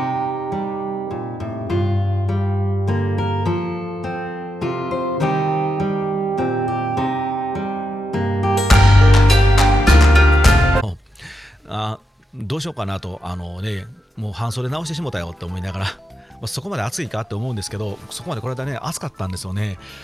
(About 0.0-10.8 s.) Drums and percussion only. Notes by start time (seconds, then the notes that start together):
8.71 kick, clap, crash, shaker
9.15 clap
9.30 closed hi-hat, shaker
9.59 clap
9.87 snare, closed hi-hat, shaker
10.02 clap
10.32 shaker
10.45 kick, clap, closed hi-hat, shaker
10.76 shaker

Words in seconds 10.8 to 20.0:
あどうしようかなとあのねもう半袖直してしもたよって思いながらまあ、そこまで暑いかって思うんですけどそこまでこれだね暑かったんですよね。